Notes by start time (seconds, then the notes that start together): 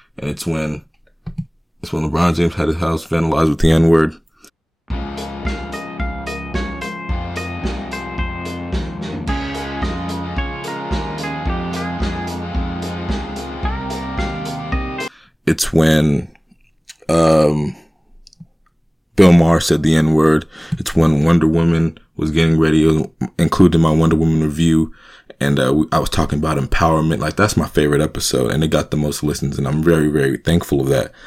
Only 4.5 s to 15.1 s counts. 4.90 C#2 C#3 F3 G#3 C#4 F4, kick
5.17 closed hi-hat
5.45 C#2 F5, kick, snare
5.72 D#5, closed hi-hat
6.00 C#2 F5, kick
6.26 D#5, closed hi-hat
6.54 C#2 C#5, kick, snare
6.81 C5, closed hi-hat
7.09 F2 C3 F3 G#3 C4 F4, kick
7.36 D#5, closed hi-hat
7.63 C2, kick, snare
7.91 C5, closed hi-hat
8.18 F2 C5, kick
8.45 closed hi-hat
8.73 D#2, kick, snare
9.01 snare
9.13 floor tom
9.27 C#2 C#3 F3 G#3 C#4 F4 G#4, kick, crash
9.55 F3 G#3 C#4 F4, closed hi-hat
9.82 F2 C#3 F3 G#3 C#4 F4 D#5, kick, snare
9.96 G#3 C#4 F4
10.09 G#3, muted overdriven electric guitar stroke, closed hi-hat
10.23 G#3 C#4 F4
10.37 C#3 F3 C#5, kick
10.64 F3 G#3 C#4 F4 A#4, closed hi-hat
10.79 G#3 C#4 F4
10.91 D#2 C#3 F3 G#3 C#4 F4, kick, snare
11.06 G#3 C#4 F4
11.18 F3 G#3 C#4 F4, closed hi-hat
11.24 G#4
11.33 G#3 C#4 F4
11.46 F2 C3 F3 G#3 C4 F4, kick
11.50 G4
11.73 F3 G#3 C4 F4 G#4, closed hi-hat
11.99 F2 C3 F3 G#3 G#4, kick, snare
12.03 C4 F4
12.14 F3 G#3 C4 F4
12.27 G#3, muted overdriven electric guitar stroke, closed hi-hat
12.42 F3 G#3 C4 F4
12.53 F2 D#3, kick
12.82 F3 G#3 C4 F4, closed hi-hat
12.96 F3 G#3 C4 F4
13.09 C#2 F2 C3 F3 G#3 C4 F4 G#4, kick, snare
13.24 F3 G#3 C4 F4
13.36 F3 G#3 C4, closed hi-hat
13.40 F4
13.51 F3 G#3 C4 F4
13.63 C2 C3 D#3 G3 C4 G4 A#4, kick
13.90 D#3 G3 A#3 C4, closed hi-hat
13.95 G4
14.18 D#2 C3 D#3 G3 C4 G4 F5, kick, snare
14.32 G3 C4 G4
14.45 A#3, muted overdriven electric guitar stroke, closed hi-hat
14.59 G3 C4 G4
14.72 C3 D#3 D#5, kick
14.98 D#3 G3 A#3 C4 C5, closed hi-hat
15.03 G4